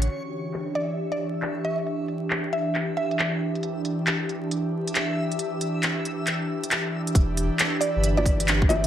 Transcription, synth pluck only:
0.75 D5
1.12 D5
1.65 E5
2.53 E5
2.97 E5
7.81 D5
8.17 D5
8.69 E5

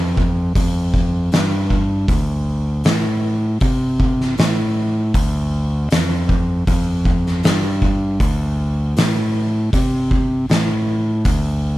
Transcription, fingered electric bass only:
Already playing: F2
0.56 F2
1.32 G2
2.09 D2
2.85 A2
3.61 C3
4.39 A2
5.14 D2
5.92 F2
6.67 F2
7.44 G2
8.20 D2
8.97 A2
9.74 C3
10.50 A2
11.25 D2

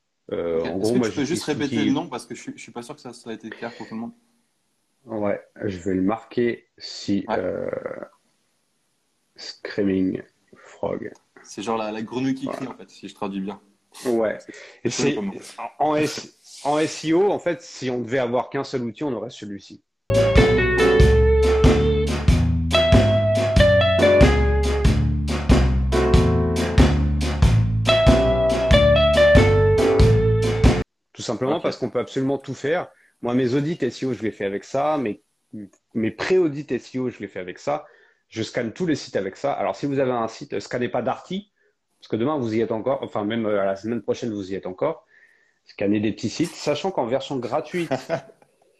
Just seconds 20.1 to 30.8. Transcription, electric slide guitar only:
Already playing: C#5
20.37 A4
20.58 F#4
20.80 A4
22.75 E5
23.60 D5
23.81 E5
24.02 D5
24.24 G#4
27.89 E5
28.74 D5
28.96 E5
29.17 D5
29.38 A4

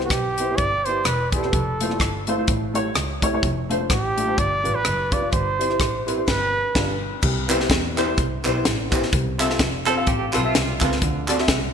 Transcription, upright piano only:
Already playing: C3
0.03 B3 G4
0.39 B3 E4 G4 C5
0.49 B3 E4 G4 C5
0.87 B3 E4 G4 D5
1.33 B3 E4 G4 D5
1.44 B3 E4 G4 C5
1.80 A3 E4 F4 C5
1.89 A3 E4 F4 D5
2.27 A3 E4 F4 C5
2.37 A3 E4 F4 C5
2.48 A2
2.74 A3 E4 G4 C#5
3.22 A3 E4 G4 C#5
3.33 A3 E4 G4 C#5
3.69 A3 D4 F4 C5
3.79 A3 D4 F4 C5
4.17 A3 D4 F4 G4
4.26 A3 D4 F4 C5
4.36 G2
4.63 G3 D4 F4 B4
5.10 G3 D4 F4 B4
5.20 G3 D4 F4 D5
5.31 G2
5.58 G3 C4 E4 C5
5.68 G3 C4 E4 C5
6.06 G3 C4 E4 B4
6.16 G3 C4 E4 C5
6.74 G3 D4 F4 B4
7.22 C3
7.48 B3 E4 G4 C5
7.59 B3 E4 G4 C5
7.97 B3 E4 G4 C5
8.06 B3 E4 G4 C5
8.44 B3 E4 G4 C5
8.53 B3 E4 G4 C5
8.90 B3 E4 G4 C5
9.12 C3
9.38 C4 F4 A4 E5
9.49 C4 F4 A4 E5
9.86 C4 F4 A4 C5
9.96 C4 F4 A4 F5
10.33 C4 F4 A4 B4
10.43 C4 F4 A4 E5
10.80 C4 F4 A4 B4
11.02 D3
11.28 C4 F#4 A4 D5
11.38 C4 F#4 A4 E5

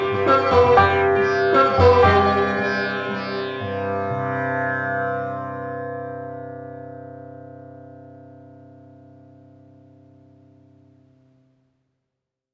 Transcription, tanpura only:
Already playing: G2 C3 G3
0.10 G2
0.63 C3
1.16 G3
1.67 G3
2.04 C3
2.57 G3
3.08 G3
3.60 G2
4.10 C3

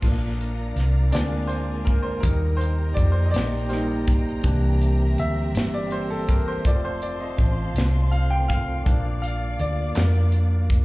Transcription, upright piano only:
0.01 F3 A#3 D4
1.11 G#3 C4 D4 D5
1.47 C5
1.85 A#4
2.03 C5
2.20 G3 A#3 D#4 A#4
2.57 C5
2.94 D5
3.12 C5
3.25 D#5
3.31 D5
3.69 G3 A#3 D#4 C5
4.42 E3 A#3 D4
5.19 E5
5.74 D5
5.92 C5
6.10 A4
6.29 A#4
6.48 C5
6.66 F3 A3 C4 D5
6.85 C5
7.02 D5
7.20 D#5
8.11 F5
8.30 G5
8.48 F5
8.85 F3 A#3 D4
9.22 F5
9.60 D5
9.95 A#4

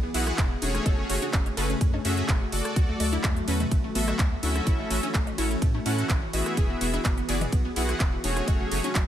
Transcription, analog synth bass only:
0.14 B1
0.38 E1
0.62 E1
0.86 F#1
1.10 F#1
1.33 F#1
1.57 F#1
1.81 F#2
2.05 F#2
2.29 F#1
2.52 F#1
2.76 D2
3.00 D2
3.24 E2
3.48 E2
3.72 A1
3.95 A1
4.19 D2
4.43 D2
4.67 A1
4.91 A1
5.14 A1
5.38 A1
5.62 A2
5.86 A2
6.10 A1
6.33 A1
6.57 E1
6.81 E1
7.05 F#1
7.29 F#1
7.52 B1
7.76 B1
8.00 E1
8.24 E1
8.48 F#1
8.72 F#1
8.95 F#1

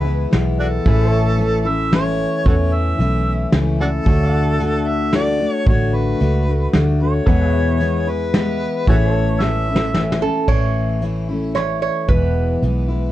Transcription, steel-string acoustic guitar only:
0.04 E3 G#3 B3 E4
0.31 E3 G#3 B3 E4
0.85 A2 E3 A3 C#4 E4
1.37 E3 A3 C#4 E4
1.65 C#4 E4
1.91 E3 A3 C#4 E4
2.45 A2 E3 A3 C#4 E4
2.98 E3 A3 C#4 E4
3.53 E3 A3 C#4 E4
3.79 A3 C#4 E4
4.05 D3 A3 D4 F#4
4.59 D3 A3 D4 F#4
5.13 D3 A3 D4 F#4
5.40 A3 D4 F#4
5.67 D3 A3 D4 F#4
6.20 D3 A3 D4 F#4
6.46 A3 D4 F#4
6.73 D3 A3 D4 F#4
7.00 A3 D4 F#4
7.26 E2 B2 E3 G#3 B3 E4
7.80 E3 G#3 B3 E4
8.07 E3 G#3 B3 E4
8.34 E3 G#3 B3 E4
8.88 A2 E3 A3 C#4 E4
9.41 E3 A3 C#4 E4
9.68 A3 C#4 E4
9.95 E3 A3 C#4 E4
10.21 A3 C#4 E4
10.48 A2 E3 A3 C#4 E4
11.01 E3 A3 C#4 E4
11.29 A3 C#4 E4
11.55 E3 A3 C#4 E4
12.08 E2 B2 E3 G#3 B3 E4
12.63 E3 G#3 B3 E4
12.88 E3 G#3 B3 E4

